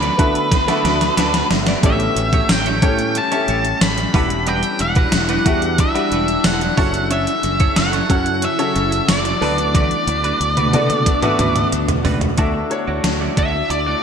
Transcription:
Already playing: D3 A3 B3 D4 F#4 A4 B4 D5
0.02 D4 F#4 B4 D5, closed hi-hat
0.18 D3 B3 D4 F#4 A4 B4 D5 E5, kick, closed hi-hat
0.35 muted clean electric guitar stroke, closed hi-hat
0.51 D3 A3 D4, muted clean electric guitar stroke, kick, snare, closed hi-hat
0.67 B3 D4 F#4 A4 B4 D5 E5, snare, closed hi-hat
0.84 D2 D4 F#4 B4 D5, snare, closed hi-hat
1.01 muted clean electric guitar stroke, snare, closed hi-hat
1.17 D2 D3 A3 D4 F#4 B4 D5 A5, snare, closed hi-hat
1.34 muted clean electric guitar stroke, snare, closed hi-hat
1.50 G1 E5, muted clean electric guitar stroke, snare, open hi-hat
1.66 D4 F#4 B4 D5, snare, closed hi-hat
1.82 A1 A2 E3 G3 A3 C#4 E4 G4 A4 C#5 E5, kick, closed hi-hat
2.00 muted clean electric guitar stroke, closed hi-hat
2.16 A1 E3 A3, muted clean electric guitar stroke, closed hi-hat
2.33 A3 E4 G4 C#5, kick, closed hi-hat
2.49 A1 G5, muted clean electric guitar stroke, snare, closed hi-hat, tambourine
2.66 A3 E4 G4 C#5, closed hi-hat
2.81 A2 A3 C#4 E4 G4 A4 C#5, kick, closed hi-hat
2.99 muted clean electric guitar stroke, closed hi-hat
3.15 A2 E3 A3 A5, muted clean electric guitar stroke, closed hi-hat
3.31 A3 C#4 E4 G4 A4 C#5 E5, closed hi-hat
3.48 A1 A3 E4 G4 C#5, closed hi-hat
3.65 muted clean electric guitar stroke, closed hi-hat
3.81 A1 A2 E3 A3 B5, muted clean electric guitar stroke, snare, closed hi-hat, tambourine
3.98 muted clean electric guitar stroke, closed hi-hat
4.13 E1 E3 G3 B3 D4 E4 F#4 G4 B4 E5, kick, open hi-hat
4.30 muted clean electric guitar stroke, closed hi-hat
4.47 G3 D4 F#4 B4 G5, closed hi-hat
4.63 muted clean electric guitar stroke, closed hi-hat
4.79 E1 B3 E4 F#5, muted clean electric guitar stroke, closed hi-hat
4.95 G3 D4 F#4 B4, kick, closed hi-hat
5.12 E1, muted clean electric guitar stroke, snare, closed hi-hat, tambourine
5.29 G3 D4 F#4 B4, closed hi-hat
5.45 E2 G3 D4 F#4 G4 B4 E5, kick, closed hi-hat
5.62 muted clean electric guitar stroke, closed hi-hat
5.78 E3 B3 E4 E5, muted clean electric guitar stroke, kick, closed hi-hat
5.95 G3 D4 F#4 G4 B4 E5 F#5, closed hi-hat
6.12 E1 G3 D4 F#4 B4, closed hi-hat
6.28 muted clean electric guitar stroke, closed hi-hat
6.44 E1 E3 B3 E4 F#5, muted clean electric guitar stroke, snare, closed hi-hat, tambourine
6.61 muted clean electric guitar stroke, closed hi-hat
6.77 F#1 C#3 F#3 C#4 E4 F#4 A4 C#5 E5, kick, open hi-hat
6.94 muted clean electric guitar stroke, closed hi-hat
7.11 C#4 E4 A4 C#5 E5, closed hi-hat
7.27 muted clean electric guitar stroke, closed hi-hat
7.43 F#1 C#4 F#4, muted clean electric guitar stroke, closed hi-hat
7.60 C#4 E4 A4 C#5, kick, closed hi-hat
7.76 F#1 F#5, muted clean electric guitar stroke, snare, closed hi-hat, tambourine
7.93 C#4 E4 A4 C#5, closed hi-hat
8.10 F#2 C#4 E4 F#4 A4 C#5 F#5, kick, closed hi-hat
8.26 muted clean electric guitar stroke, closed hi-hat
8.42 F#3 C#4 F#4 E5, muted clean electric guitar stroke, closed hi-hat
8.59 C#3 C#4 E4 F#4 A4 C#5 E5, closed hi-hat
8.75 F#1 C#4 E4 A4 C#5, closed hi-hat
8.92 muted clean electric guitar stroke, closed hi-hat
9.08 F#1 F#3 F#4 D5, muted clean electric guitar stroke, snare, closed hi-hat, tambourine
9.25 muted clean electric guitar stroke, closed hi-hat
9.41 D2 D3 A3 B3 D4 F#4 A4 B4 D5, open hi-hat
9.58 muted clean electric guitar stroke, closed hi-hat
9.75 A3 D4 F#4 B4 D5, kick, closed hi-hat, high tom
9.91 muted clean electric guitar stroke, closed hi-hat
10.07 D2 A3 D4, muted clean electric guitar stroke, closed hi-hat
10.24 A3 D4 F#4 B4, closed hi-hat
10.40 D2, muted clean electric guitar stroke, closed hi-hat
10.57 A3 D4 F#4 B4, closed hi-hat, mid tom
10.73 D3 A3 B3 D4 F#4 A4 B4 D5, closed hi-hat, mid tom
10.90 muted clean electric guitar stroke, closed hi-hat, mid tom
11.06 D3 A3 D4, muted clean electric guitar stroke, kick, closed hi-hat
11.22 A3 B3 D4 F#4 A4 B4 E5, closed hi-hat, mid tom
11.39 D2 A3 D4 F#4 B4, closed hi-hat, mid tom
11.56 muted clean electric guitar stroke, closed hi-hat, mid tom
11.72 D2 A3 D4, muted clean electric guitar stroke, closed hi-hat
11.88 muted clean electric guitar stroke, closed hi-hat, floor tom
12.05 C#2 A3 D4 F#4 B4, floor tom, open hi-hat
12.21 muted clean electric guitar stroke, closed hi-hat, floor tom
12.37 D2 D3 A3 D4 E4 F#4 A4 D5 E5, kick, closed hi-hat
12.55 muted clean electric guitar stroke
12.70 D4 F#4 A4 C#5, muted clean electric guitar stroke, closed hi-hat
12.87 D2 A3 E4 F#4 D5
13.04 D2, muted clean electric guitar stroke, snare, closed hi-hat
13.21 A3 E4 F#4 D5
13.37 D2 A3 E4 F#4 D5 E5, kick, closed hi-hat
13.54 muted clean electric guitar stroke
13.69 D2 D5, muted clean electric guitar stroke, closed hi-hat
13.87 A3 E4 F#4 D5

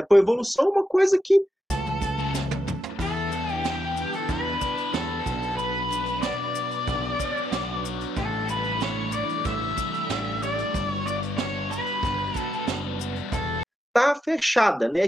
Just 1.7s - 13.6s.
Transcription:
Already playing: F#3 A3 C#4 A4 B4
1.70 C#2
1.86 muted distorted electric guitar stroke, maracas
2.02 kick, closed hi-hat, maracas
2.18 F#2 C#3 F#3, maracas
2.34 snare, maracas
2.51 muted distorted electric guitar stroke, high tom, maracas
2.67 muted distorted electric guitar stroke, mid tom, maracas
2.83 floor tom, maracas
2.99 E2 E3 G3 B3 D4 E4 A4 B4, kick, crash, maracas
3.32 D4, closed hi-hat, maracas
3.49 G4, maracas
3.64 G4, snare, closed hi-hat, maracas
3.96 B3, closed hi-hat, maracas
4.13 A4, closed hi-hat, maracas
4.28 E2 D4 B4, kick, closed hi-hat, maracas
4.61 D5, kick, closed hi-hat, maracas
4.77 closed hi-hat, maracas
4.93 E2 G4 A4, snare, closed hi-hat, maracas
5.25 B1 B2 F#3, kick, closed hi-hat, maracas
5.43 closed hi-hat, maracas
5.57 B2 B4, closed hi-hat, maracas
5.90 D4, closed hi-hat, maracas
6.06 closed hi-hat, maracas
6.22 F#4 D5, snare, closed hi-hat, maracas
6.55 B3, closed hi-hat, maracas
6.71 closed hi-hat, maracas
6.87 B1 D4, kick, closed hi-hat, maracas
7.19 C#5, kick, closed hi-hat, maracas
7.37 maracas
7.52 B1 F#4, snare, closed hi-hat, maracas
7.84 C#5, closed hi-hat, maracas
8.01 closed hi-hat, maracas
8.16 A1 A2 G3 A3 E4 A4, kick, closed hi-hat, maracas
8.49 G3 B4, closed hi-hat, maracas
8.65 maracas
8.80 D4 C#5, snare, closed hi-hat, maracas
9.12 E3 D5, closed hi-hat, maracas
9.29 closed hi-hat, maracas
9.44 A1 G3 E5, kick, closed hi-hat, maracas
9.77 G4, kick, closed hi-hat, maracas
9.94 closed hi-hat, maracas
10.09 A1 D4, snare, closed hi-hat, maracas
10.42 G4 D5, closed hi-hat, maracas
10.58 closed hi-hat, maracas
10.74 G1 G3 B3 F#4 B4, kick, closed hi-hat, maracas
10.90 C#5
11.06 B3 D5, closed hi-hat, maracas
11.22 closed hi-hat, maracas
11.37 D4 C#5, snare, closed hi-hat, maracas
11.70 G3 B4, closed hi-hat, maracas
11.86 closed hi-hat
12.02 G1 B3, kick, closed hi-hat, maracas
12.34 F#4 A4, kick, closed hi-hat, maracas
12.53 maracas
12.67 F#1 D4, snare, closed hi-hat, maracas
12.99 F#4, closed hi-hat, maracas
13.16 closed hi-hat
13.31 E1 E3 G3 E4 A4, kick, closed hi-hat, maracas

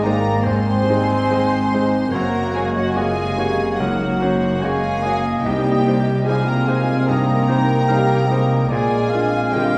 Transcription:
Already playing: G#1 G#2 G#3 D#4 C5
0.02 G#3 A#3 D#4 A#4 C5 D5 G5 A#5
0.43 D#2 G#3 C4 D#4 C5 G#5 C6
0.86 G3 G#3 D#4 C5
1.28 G#3
1.32 D#4 C5
1.74 G#3 D#4 C5
2.11 F#1 F#2 A#3 F#4 A#4 C#5 F#5 A#5
2.53 G#3 A#3 G#4 G#5
2.57 F#4 C#5 F5
2.75 F#3 F#4 D#5 F#5
2.94 C3 G#3 A#3 F4 F#4 G#4 C#5 D#5 F5 G#5
3.36 A#3 D#4 F#4 C#5
3.77 C#2 F#3 A#3 F#4 A#4 C#5 F#5
4.21 A#3 C#4 F#4 C5
4.61 G#3 A#3 C#4 F#4 G#4 C#5 F5 G#5
5.02 A#3 C#4 F#4 C#5 D#5
5.42 C2 C3 G3 D#4 G4 D#5 G5
5.84 G3 D#4 G4
5.88 C5
6.25 G3 G#3 C4 F4 G#4 F5 G#5
6.29 D#4 C5
6.45 A#3 A#4 G5 A#5
6.66 G#3 A#3 D#4 G#4 C5 F5 G#5
7.06 G2 A#3 D#4 A#4 D#5 G5 A#5
7.47 G3 D#4 C5 G5
7.88 G3 D#4 C5 F5
8.29 G3 G#3 D#4 C5 D#5
8.68 A#1 A#2 G#3 A#3 F4 G#4 D5 F5 G#5
8.72 A#2
9.10 A#3 C4 F5
9.14 D4 F4
9.52 D3 G3 A#3 G4 D#5 G5
9.56 D3 F4

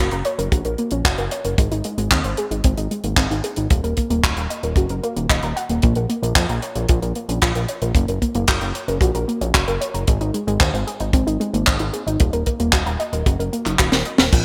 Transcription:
0.11 F#1 A#5, closed hi-hat
0.25 C#5, closed hi-hat
0.39 F#1 A#4, closed hi-hat
0.52 A#1 F#4, kick, closed hi-hat
0.65 A#1 A#4, closed hi-hat
0.78 A#3, closed hi-hat
0.91 A#1 C#4, closed hi-hat
1.05 F#1 F#4, kick, clap, closed hi-hat
1.18 F#1 A#4, closed hi-hat
1.31 C#5, closed hi-hat
1.45 F#1 A#4, closed hi-hat
1.58 G#1 G#3, kick, closed hi-hat
1.71 G#1 D#4, closed hi-hat
1.84 G#3, closed hi-hat
1.98 G#1 G#3, closed hi-hat
2.11 D#2 C4, kick, clap, closed hi-hat
2.24 G#1 C5, closed hi-hat
2.37 G#4, closed hi-hat
2.51 G#1 D#4, closed hi-hat
2.64 G#1 C4, kick, closed hi-hat
2.77 G#1 D#4, closed hi-hat
2.91 G#3, closed hi-hat
3.04 G#1 A#3, closed hi-hat
3.17 G#1 C4, kick, clap, closed hi-hat
3.31 G#1 D#4, closed hi-hat
3.44 G#4, closed hi-hat
3.56 G#1 D#4, closed hi-hat
3.70 D#1 A#3, kick, closed hi-hat
3.84 D#1 A#4, closed hi-hat
3.97 A#3, kick, closed hi-hat
4.10 D#1 A#3, closed hi-hat
4.24 D#1 F#4, kick, clap, closed hi-hat
4.37 D#1 A#5, closed hi-hat
4.50 D#5, closed hi-hat
4.63 D#1 A#4, closed hi-hat
4.76 F#1 F#4, kick, closed hi-hat
4.89 F#1 A#4, closed hi-hat
5.03 A#3, closed hi-hat
5.16 D#1 A#3, closed hi-hat
5.30 D#1 D#5, kick, clap, closed hi-hat
5.43 D#1 A#5, closed hi-hat
5.56 F#5, closed hi-hat
5.69 D#1 A#3, closed hi-hat
5.82 A#1 A#3, kick, closed hi-hat
5.95 A#1 A#4, closed hi-hat
6.09 A#3, closed hi-hat
6.23 A#1 A#3, closed hi-hat
6.35 F2 F4, kick, clap, closed hi-hat
6.49 A#1 A#5, closed hi-hat
6.62 C#5, closed hi-hat
6.75 A#1 A#4, closed hi-hat
6.89 A#1 F4, kick, closed hi-hat
7.02 A#1 A#4, closed hi-hat
7.15 A#3, closed hi-hat
7.29 A#1 C#4, closed hi-hat
7.42 A#1 F4, kick, clap, closed hi-hat
7.55 A#1 A#4, closed hi-hat
7.68 C#5, closed hi-hat
7.82 A#1 A#4, closed hi-hat
7.95 F#1 A#3, kick, closed hi-hat
8.08 F#1 A#4, closed hi-hat
8.22 A#3, kick, closed hi-hat
8.35 F#1 A#3, closed hi-hat
8.48 F#1 F#4, kick, clap, closed hi-hat
8.61 F#1 A#5, closed hi-hat
8.75 C#5, closed hi-hat
8.88 F#1 A#4, closed hi-hat
9.01 A#1 F#4, kick, closed hi-hat
9.15 A#1 A#4, closed hi-hat
9.28 A#3, closed hi-hat
9.41 A#1 C#4, closed hi-hat
9.54 F#1 F#4, kick, clap, closed hi-hat
9.68 F#1 A#4, closed hi-hat
9.81 C#5, closed hi-hat
9.94 F#1 A#4, closed hi-hat
10.07 G#1 G#3, kick, closed hi-hat
10.21 G#1 D#4, closed hi-hat
10.34 G#3, closed hi-hat
10.47 G#1 G#3, closed hi-hat
10.60 D#2 C4, kick, clap, closed hi-hat
10.74 G#1 C5, closed hi-hat
10.87 G#4, closed hi-hat
11.00 G#1 D#4, closed hi-hat
11.13 G#1 C4, kick, closed hi-hat
11.27 G#1 D#4, closed hi-hat
11.40 G#3, closed hi-hat
11.53 G#1 A#3, closed hi-hat
11.67 G#1 C4, kick, clap, closed hi-hat
11.79 G#1 D#4, closed hi-hat
11.93 G#4, closed hi-hat
12.07 G#1 D#4, closed hi-hat
12.20 D#1 A#3, kick, closed hi-hat
12.33 D#1 A#4, closed hi-hat
12.46 A#3, kick, closed hi-hat
12.60 D#1 A#3, closed hi-hat
12.73 D#1 F#4, kick, clap, closed hi-hat
12.86 D#1 A#5, closed hi-hat
13.00 D#5, closed hi-hat
13.13 D#1 A#4, closed hi-hat
13.26 F#1 F#4, kick, closed hi-hat
13.39 F#1 A#4, closed hi-hat
13.53 A#3, closed hi-hat
13.66 F#1 D#4, clap, closed hi-hat
13.79 D#1 F#4, kick, clap, closed hi-hat
13.92 D#1 A#4, snare, closed hi-hat
14.05 D#5, closed hi-hat
14.18 D#1 A#4, snare, closed hi-hat
14.32 A#1, kick, closed hi-hat, crash

